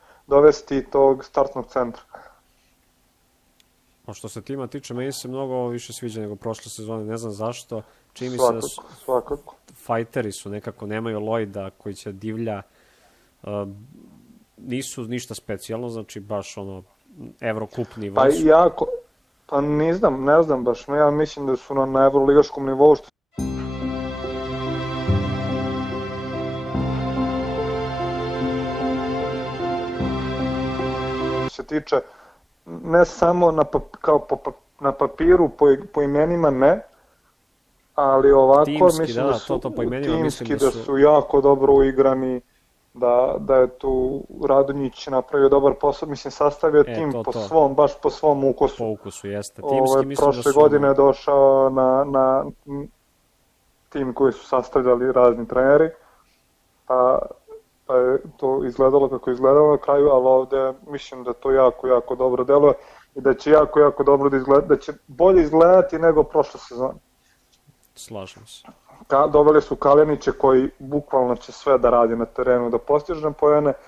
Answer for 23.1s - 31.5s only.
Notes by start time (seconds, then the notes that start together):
23.37 C2 C3 C4 G4 C5 E5, triangle
23.82 C4
24.24 G4
24.66 E4
25.08 G2
25.49 C4
25.92 G4
26.33 E4
26.73 C2 C3 C4 A4 C5 F5
27.16 C4
27.58 A4
27.99 F4
28.41 C3
28.80 C4
29.21 A4
29.59 F4
29.99 C2 C3 C4 G4 C5 E5
30.39 C4
30.79 G4
31.20 E4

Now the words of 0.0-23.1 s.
dovesti tog startnog centra. A što se tima tiče, meni se mnogo više sviđa nego prošle sezone, ne znam zašto. Čini mi se da su Svakako, svakako. fajteri su nekako, nemaju Lloyda koji će divlja, uh, nisu ništa specijalno, znači baš ono evrokup nivo. Pa jako, pa ne znam, ne znam baš, ja mislim da su na, na evroligaškom nivou što